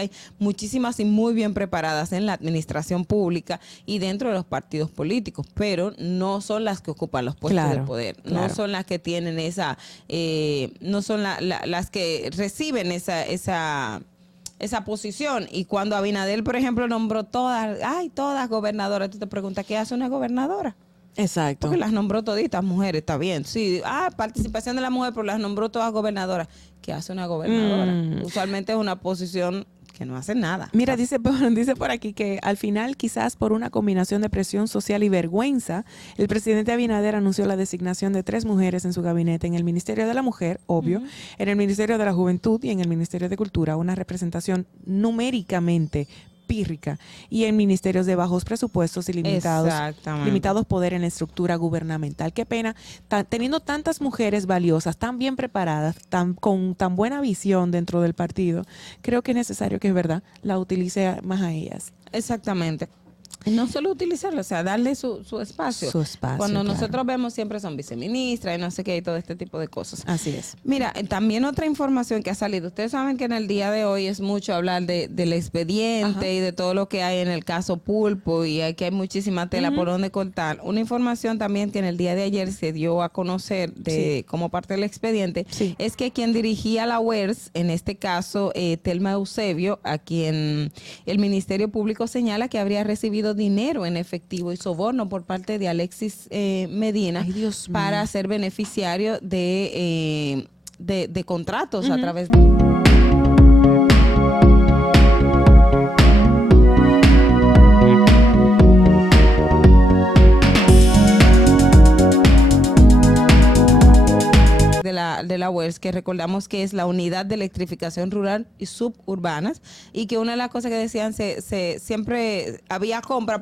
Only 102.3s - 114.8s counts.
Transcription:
102.30 102.45 C#2 loud
102.30 104.38 F3 medium
102.30 104.38 G#3 medium
102.30 102.61 A#3 loud
102.30 104.38 C#4 medium
102.30 104.38 F4 medium
102.30 106.47 G#4 medium
102.30 106.47 C#5 medium
102.30 106.47 F5 medium
102.30 106.47 C#6 medium
102.30 kick medium
102.59 102.71 C#2 loud
102.59 103.11 B3 loud
102.85 102.97 C#2 loud
102.85 kick loud
102.85 snare loud
103.12 103.23 C#2 medium
103.12 103.92 C#4 loud
103.25 103.36 C#2 medium
103.38 103.49 C#2 medium
103.38 kick loud
103.64 103.75 C#3 medium
103.90 104.01 C#2 medium
103.90 104.18 A#3 loud
103.90 kick loud
103.90 snare loud
104.16 104.28 C#2 medium
104.16 104.94 G#3 medium
104.42 104.54 C#2 loud
104.42 106.47 F3 medium
104.42 106.47 G#3 medium
104.42 106.47 C#4 medium
104.42 106.47 F4 medium
104.42 kick loud
104.68 104.80 C#2 loud
104.94 105.06 C#2 loud
104.94 kick loud
104.94 snare loud
105.20 105.32 C#2 medium
105.33 105.45 C#2 medium
105.47 105.58 C#2 loud
105.47 kick loud
105.73 105.84 C#3 medium
105.98 106.10 C#2 loud
105.98 106.26 G#3 loud
105.98 kick loud
105.98 snare loud
106.25 106.36 C#2 loud
106.25 106.50 A#3 medium
106.51 106.62 B1 loud
106.51 108.55 F#3 medium
106.51 108.55 B3 medium
106.51 106.75 B3 loud
106.51 108.55 D#4 medium
106.51 108.55 F#4 medium
106.51 110.64 F#4 medium
106.51 108.57 B4 medium
106.51 109.61 D#5 medium
106.51 108.57 B5 medium
106.51 kick loud
106.77 106.88 B1 medium
106.77 107.31 C#4 loud
107.03 107.15 B1 loud
107.03 kick loud
107.03 snare loud
107.29 107.41 B1 medium
107.29 107.57 B3 loud
107.42 107.54 B1 medium
107.55 107.67 B1 loud
107.55 108.09 G#3 loud
107.55 kick loud
107.81 107.93 B2 medium
108.07 108.19 B1 medium
108.07 108.35 A#3 loud
108.07 kick loud
108.07 snare loud
108.33 108.45 B1 medium
108.33 108.59 G#3 medium
108.59 108.71 D#2 medium
108.59 109.62 F#3 medium
108.59 109.08 F#3 medium
108.59 109.62 A#3 medium
108.59 109.62 D#4 medium
108.59 109.62 F#4 medium
108.59 110.66 A#4 medium
108.59 110.66 A#5 medium
108.59 kick loud
108.86 108.97 D#2 loud
109.12 109.23 D#2 loud
109.12 kick loud
109.12 snare loud
109.38 109.49 D#2 medium
109.51 109.62 D#2 medium
109.64 109.76 F#1 loud
109.64 110.66 F#3 medium
109.64 110.66 A#3 medium
109.64 110.66 C#4 medium
109.64 110.66 F#4 medium
109.64 110.67 C#5 medium
109.64 kick loud
109.90 110.01 F#2 loud
110.16 110.28 F#1 loud
110.16 kick loud
110.16 snare medium
110.42 110.54 F#1 loud
110.42 snare medium
110.55 snare medium
110.68 110.80 F#1 loud
110.68 112.73 F#3 medium
110.68 112.73 A#3 medium
110.68 112.73 C#4 medium
110.68 114.82 D#4 medium
110.68 112.73 F#4 medium
110.68 112.75 A#4 medium
110.68 112.75 C#5 medium
110.68 112.75 F#5 medium
110.68 kick loud
110.68 closed hi-hat medium
110.68 crash medium
110.81 closed hi-hat medium
110.94 111.06 F#1 loud
110.94 111.19 G#3 medium
110.94 closed hi-hat medium
111.07 closed hi-hat soft
111.20 111.32 F#1 loud
111.20 111.48 A#3 loud
111.20 kick loud
111.20 snare loud
111.20 closed hi-hat medium
111.33 closed hi-hat soft
111.46 111.58 F#1 loud
111.46 111.74 C#4 loud
111.46 closed hi-hat medium
111.59 111.71 F#1 medium
111.59 closed hi-hat medium
111.73 111.84 F#1 loud
111.73 112.00 D#4 loud
111.73 kick loud
111.73 closed hi-hat medium
111.85 closed hi-hat medium
111.99 112.10 F#2 medium
111.99 112.76 C#4 loud
111.99 closed hi-hat medium
112.12 closed hi-hat medium
112.25 112.36 F#1 medium
112.25 kick loud
112.25 snare loud
112.25 closed hi-hat medium
112.38 closed hi-hat soft
112.51 112.62 F#1 medium
112.51 closed hi-hat medium
112.64 closed hi-hat medium
112.77 112.88 G#1 loud
112.77 114.82 D#3 medium
112.77 114.82 G#3 medium
112.77 114.82 B3 medium
112.77 113.51 B3 loud
112.77 114.82 D#4 medium
112.77 114.82 G#4 medium
112.77 114.82 B4 medium
112.77 114.82 G#5 medium
112.77 kick loud
112.77 closed hi-hat medium
112.90 closed hi-hat medium
113.03 113.15 G#1 loud
113.03 closed hi-hat medium
113.16 closed hi-hat soft
113.29 113.41 G#1 loud
113.29 kick loud
113.29 snare loud
113.29 closed hi-hat medium
113.42 closed hi-hat soft
113.55 113.67 G#1 medium
113.55 114.56 B3 loud
113.55 closed hi-hat medium
113.68 113.80 G#1 loud
113.68 closed hi-hat medium
113.81 113.93 G#1 loud
113.81 kick loud
113.81 closed hi-hat medium
113.94 closed hi-hat medium
114.07 114.19 G#2 medium
114.07 closed hi-hat medium
114.20 closed hi-hat medium
114.33 114.45 G#1 loud
114.33 kick loud
114.33 snare loud
114.33 closed hi-hat medium
114.46 closed hi-hat soft
114.59 114.71 G#1 loud
114.59 closed hi-hat medium
114.73 closed hi-hat medium

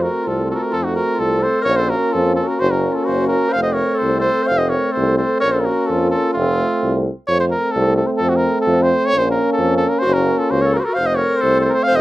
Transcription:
0.00 1.67 A3 medium
0.00 1.69 C4 medium
0.00 0.24 F#4 medium
0.00 0.29 A#4 medium
0.23 0.44 F4 medium
0.27 0.53 C2 medium
0.27 0.50 A4 medium
0.45 0.53 F4 medium
0.51 0.61 F4 medium
0.51 0.55 F#4 medium
0.51 0.56 A4 medium
0.51 0.57 A#4 medium
0.56 0.62 A4 medium
0.60 0.71 F#4 medium
0.60 0.74 A#4 medium
0.70 0.85 F4 medium
0.70 0.85 A4 loud
0.74 1.00 F2 medium
0.83 0.94 D#4 medium
0.83 0.95 F#4 medium
0.94 1.16 F#4 medium
0.94 1.21 A#4 medium
1.15 1.42 F4 medium
1.19 1.46 C2 medium
1.19 1.44 A4 medium
1.40 1.61 A4 medium
1.40 1.63 C5 medium
1.62 2.61 A#3 medium
1.62 1.80 A#4 loud
1.62 1.77 C#5 loud
1.66 1.92 A#1 loud
1.66 2.61 C#4 medium
1.76 1.90 A4 medium
1.76 1.91 C5 medium
1.89 2.12 F#4 medium
1.89 2.14 A#4 medium
2.10 2.34 F4 medium
2.10 2.35 A4 medium
2.15 2.41 F2 medium
2.34 2.45 F4 medium
2.34 2.49 A4 medium
2.43 2.56 F#4 medium
2.47 2.61 A#4 medium
2.56 2.69 F#4 medium
2.56 2.72 C5 loud
2.60 2.87 F#1 loud
2.60 3.59 A#3 medium
2.60 3.59 C#4 medium
2.69 2.94 F#4 medium
2.69 2.97 A#4 medium
2.92 3.05 F4 medium
2.92 3.07 A4 medium
3.03 3.28 F#4 medium
3.03 3.27 C5 medium
3.08 3.34 F#1 medium
3.28 3.51 F#4 medium
3.28 3.54 A#4 medium
3.49 3.62 C5 loud
3.49 3.62 F5 loud
3.55 3.81 F1 medium
3.55 5.46 A3 medium
3.55 5.45 C4 medium
3.63 3.74 C5 medium
3.63 3.76 D#5 medium
3.73 3.96 A#4 medium
3.73 3.99 C#5 medium
3.94 4.18 A4 medium
3.94 4.20 C5 medium
4.02 4.28 C2 medium
4.19 4.44 A4 medium
4.19 4.49 C5 medium
4.43 4.56 C5 loud
4.47 4.75 F1 loud
4.47 4.59 F5 loud
4.56 4.71 C5 medium
4.56 4.71 D#5 medium
4.69 4.93 A#4 medium
4.69 4.94 C#5 medium
4.91 5.17 A4 medium
4.91 5.17 C5 medium
4.97 5.23 C2 loud
5.17 5.39 A4 medium
5.17 5.40 C5 medium
5.40 5.68 A#1 medium
5.40 5.55 A#4 loud
5.40 5.53 C#5 loud
5.44 6.36 A#3 medium
5.44 6.39 C#4 medium
5.52 5.67 A4 medium
5.52 5.62 C5 medium
5.60 5.88 A#4 medium
5.66 5.92 F#4 medium
5.86 6.15 F2 medium
5.86 6.10 A4 medium
5.90 6.11 F4 medium
6.10 6.34 F4 medium
6.10 6.33 A4 medium
6.33 6.62 F1 loud
6.33 7.10 A3 medium
6.33 7.00 F4 loud
6.38 7.11 C4 medium
6.38 7.04 C4 medium
6.83 7.08 C2 medium
7.27 7.54 F2 medium
7.27 9.16 A3 medium
7.27 9.16 C4 medium
7.27 7.39 C#5 loud
7.40 7.45 C5 medium
7.51 7.73 A#4 medium
7.71 7.96 A4 medium
7.76 8.01 C2 loud
7.96 8.08 A4 medium
8.07 8.08 C5 medium
8.17 8.30 A4 loud
8.21 8.46 F2 medium
8.29 8.38 F#4 medium
8.36 8.60 A#4 medium
8.61 8.84 A4 medium
8.66 8.92 F2 loud
8.83 9.07 C5 medium
9.06 9.20 C#5 loud
9.13 9.39 A#1 medium
9.13 10.06 A#3 medium
9.13 10.06 C#4 medium
9.18 9.30 C5 medium
9.30 9.52 A#4 medium
9.52 9.77 A4 medium
9.58 9.84 F2 loud
9.77 9.90 A4 medium
9.88 10.00 A#4 medium
9.99 10.13 F#4 loud
9.99 10.15 C5 loud
10.05 10.30 F#1 loud
10.05 10.78 C#4 medium
10.09 10.80 A#3 medium
10.13 10.41 F#4 medium
10.13 10.40 A#4 medium
10.38 10.51 F4 medium
10.38 10.52 A4 medium
10.49 10.77 C#2 loud
10.49 10.63 F#4 medium
10.49 10.63 C5 medium
10.61 10.67 A#4 medium
10.61 10.75 C#5 medium
10.66 10.79 A4 medium
10.74 10.87 F#4 medium
10.74 10.81 A#4 medium
10.80 10.95 A#4 medium
10.80 10.85 C5 medium
10.86 10.97 F#4 medium
10.86 10.90 A4 medium
10.94 11.23 F1 medium
10.94 11.10 C5 loud
10.94 11.08 F5 loud
10.98 12.01 A3 medium
10.98 12.01 C4 medium
11.06 11.19 C5 medium
11.06 11.16 D#5 medium
11.15 11.42 A#4 loud
11.15 11.38 C#5 medium
11.36 11.60 C5 loud
11.41 11.68 C2 loud
11.41 11.64 A4 loud
11.61 11.71 C5 medium
11.65 11.73 A4 medium
11.69 11.73 A#4 medium
11.69 11.85 C5 loud
11.73 11.76 A4 medium
11.83 11.97 F5 loud
11.87 12.01 F1 medium
11.87 12.00 C5 loud
11.95 12.01 D#5 loud

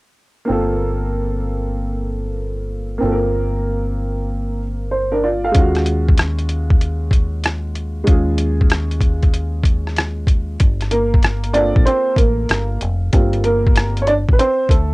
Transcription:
0.45 2.96 A#3 medium
0.45 2.97 C4 medium
0.49 2.98 G1 medium
0.49 2.98 F4 medium
0.49 2.99 A4 medium
2.98 5.49 A#3 medium
2.98 5.50 C4 medium
3.02 5.51 G1 medium
3.02 4.57 F4 medium
3.02 3.12 A4 medium
3.12 4.62 A#4 medium
4.91 5.11 C5 medium
5.12 5.23 D4 medium
5.12 5.22 A#4 medium
5.23 5.43 F4 medium
5.23 5.43 D5 medium
5.44 5.74 A4 soft
5.44 5.74 F5 medium
5.51 8.03 D#2 medium
5.51 8.02 G#3 medium
5.51 8.03 C#4 medium
5.51 kick medium
5.51 closed hi-hat medium
5.56 8.04 F4 medium
5.56 8.05 F#4 medium
5.75 cross-stick soft
5.75 closed hi-hat soft
5.86 closed hi-hat medium
6.08 kick medium
6.18 cross-stick medium
6.18 closed hi-hat medium
6.39 closed hi-hat soft
6.49 closed hi-hat medium
6.70 kick medium
6.81 closed hi-hat medium
7.11 kick medium
7.11 closed hi-hat medium
7.44 cross-stick medium
7.44 closed hi-hat medium
7.75 closed hi-hat medium
8.04 10.56 D#2 medium
8.04 10.54 G#3 medium
8.04 10.55 C#4 medium
8.04 kick loud
8.04 closed hi-hat medium
8.09 10.57 F4 medium
8.09 10.58 G#4 medium
8.38 closed hi-hat medium
8.61 kick medium
8.70 cross-stick medium
8.70 closed hi-hat medium
8.91 closed hi-hat soft
9.01 kick medium
9.01 closed hi-hat medium
9.23 kick medium
9.23 closed hi-hat soft
9.34 closed hi-hat medium
9.63 kick medium
9.63 closed hi-hat medium
9.87 cross-stick soft
9.96 cross-stick medium
9.96 closed hi-hat medium
10.27 kick medium
10.27 closed hi-hat medium
10.60 11.71 G1 medium
10.60 kick loud
10.60 closed hi-hat medium
10.81 cross-stick soft
10.81 closed hi-hat soft
10.91 11.51 A#3 medium
10.91 11.50 A#4 medium
10.91 closed hi-hat medium
11.14 kick medium
11.23 cross-stick loud
11.23 closed hi-hat medium
11.44 closed hi-hat soft
11.53 12.17 A#3 soft
11.53 11.86 C4 soft
11.53 11.85 D4 medium
11.53 13.12 F4 medium
11.53 14.03 A4 medium
11.53 11.87 D5 medium
11.53 closed hi-hat medium
11.76 11.85 A#1 medium
11.76 kick medium
11.85 12.16 C4 medium
11.85 12.15 C5 medium
11.85 closed hi-hat medium
12.16 12.44 A1 medium
12.16 12.77 A#3 medium
12.16 12.76 A#4 medium
12.16 kick medium
12.16 closed hi-hat medium
12.49 12.77 G1 medium
12.49 cross-stick medium
12.49 closed hi-hat medium
12.81 13.09 F1 medium
12.81 closed hi-hat medium
13.12 14.24 G1 medium
13.12 14.03 G3 medium
13.12 13.44 A#3 soft
13.12 14.04 C4 soft
13.12 14.04 F4 medium
13.12 kick loud
13.12 closed hi-hat medium
13.33 closed hi-hat soft
13.44 13.99 A#3 medium
13.44 13.98 A#4 medium
13.44 closed hi-hat medium
13.67 kick medium
13.76 cross-stick medium
13.76 closed hi-hat medium
13.97 closed hi-hat soft
14.02 14.07 C#5 medium
14.07 14.15 D4 medium
14.07 14.13 D5 medium
14.07 closed hi-hat medium
14.29 14.38 A1 medium
14.29 14.38 B4 medium
14.29 kick medium
14.39 14.69 C4 medium
14.39 14.71 C5 medium
14.39 closed hi-hat medium
14.69 14.94 D2 medium
14.69 14.94 A3 medium
14.69 14.94 A4 medium
14.69 kick medium
14.69 closed hi-hat medium

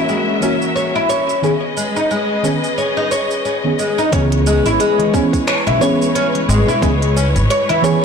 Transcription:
0.00 0.38 E3 medium
0.00 0.38 A#3 medium
0.00 0.39 C#4 medium
0.00 4.09 C#4 medium
0.00 0.39 F#4 medium
0.00 1.41 F#4 medium
0.00 1.41 A#4 medium
0.00 1.41 E5 medium
0.09 0.41 G#3 medium
0.09 cabasa soft
0.40 1.39 E3 medium
0.40 1.39 A#3 medium
0.40 0.53 C#4 medium
0.40 1.40 C#4 medium
0.40 1.41 F#4 medium
0.40 cabasa medium
0.62 cabasa soft
0.76 0.94 C#5 medium
0.76 cabasa soft
0.95 1.09 E4 medium
1.09 1.42 C#5 loud
1.09 cabasa medium
1.29 cabasa soft
1.42 1.53 D#3 medium
1.42 1.53 B3 medium
1.42 1.54 C#4 medium
1.42 1.53 C#4 medium
1.42 4.09 G#4 medium
1.42 1.54 G#4 medium
1.42 4.09 B4 medium
1.42 4.10 D#5 medium
1.42 cabasa soft
1.77 1.95 G#3 medium
1.77 cabasa medium
1.96 2.09 D#4 medium
1.96 cabasa soft
2.11 2.43 G#3 medium
2.11 cabasa soft
2.43 2.60 D#3 medium
2.43 2.60 B3 medium
2.43 2.60 C#4 medium
2.43 2.55 C#4 medium
2.43 2.61 G#4 loud
2.43 cabasa medium
2.64 cabasa soft
2.78 2.96 C#5 medium
2.78 cabasa soft
2.97 3.11 D#4 medium
3.11 3.44 C#5 medium
3.11 cabasa medium
3.31 cabasa soft
3.45 3.56 C#4 medium
3.45 cabasa soft
3.64 3.72 D#3 medium
3.64 3.72 B3 medium
3.64 3.73 C#4 medium
3.64 3.73 G#4 medium
3.79 3.98 G#3 medium
3.79 cabasa medium
3.98 4.11 D#4 medium
3.98 cabasa soft
4.11 4.66 C#2 loud
4.11 5.10 E3 medium
4.11 8.05 G#3 medium
4.11 5.10 B3 medium
4.11 4.24 C#4 medium
4.11 5.11 C#4 medium
4.11 8.05 E4 medium
4.11 5.12 G#4 medium
4.11 8.05 B4 medium
4.11 8.05 C#5 medium
4.11 kick loud
4.11 closed hi-hat medium
4.11 muted conga soft
4.11 cabasa soft
4.32 closed hi-hat soft
4.47 4.65 G#3 medium
4.47 cabasa medium
4.66 4.76 G#1 medium
4.66 4.79 E4 medium
4.66 closed hi-hat soft
4.66 muted conga medium
4.66 cabasa soft
4.80 5.12 G#3 medium
4.80 closed hi-hat medium
4.80 cabasa soft
4.99 closed hi-hat soft
4.99 high conga medium
5.13 5.78 E3 medium
5.13 5.78 B3 medium
5.13 5.25 C#4 medium
5.13 5.78 C#4 medium
5.13 5.79 G#4 medium
5.13 kick loud
5.13 high conga medium
5.13 cabasa medium
5.33 kick medium
5.33 closed hi-hat soft
5.33 cabasa soft
5.47 5.66 C#5 medium
5.47 finger snap medium
5.47 closed hi-hat medium
5.47 cabasa soft
5.67 5.77 B1 medium
5.67 5.81 E4 loud
5.67 closed hi-hat soft
5.79 6.78 E3 medium
5.79 6.79 B3 medium
5.79 6.79 C#4 medium
5.79 6.14 C#5 loud
5.79 cabasa medium
5.83 6.80 G#4 loud
6.02 cabasa soft
6.15 6.26 C#4 medium
6.15 closed hi-hat medium
6.15 cabasa soft
6.35 closed hi-hat soft
6.35 muted conga soft
6.49 6.62 G#1 loud
6.49 6.67 G#3 medium
6.49 cabasa medium
6.67 6.81 E4 medium
6.67 low conga medium
6.67 cabasa soft
6.81 7.37 C#2 medium
6.81 6.92 E3 medium
6.81 7.15 G#3 medium
6.81 6.92 B3 medium
6.81 6.93 C#4 medium
6.81 6.93 G#4 loud
6.81 kick loud
6.81 closed hi-hat medium
6.81 muted conga medium
6.81 cabasa soft
7.02 closed hi-hat soft
7.16 7.27 C#4 medium
7.16 cabasa medium
7.36 7.45 G#1 medium
7.36 closed hi-hat soft
7.36 muted conga soft
7.36 cabasa soft
7.50 7.69 C#5 loud
7.50 closed hi-hat medium
7.50 cabasa soft
7.69 7.83 E4 loud
7.69 closed hi-hat soft
7.69 high conga medium
7.82 7.99 E3 medium
7.82 7.99 B3 medium
7.82 7.99 C#4 medium
7.82 8.00 G#4 loud
7.82 8.05 C#5 medium
7.82 high conga medium
7.82 cabasa medium

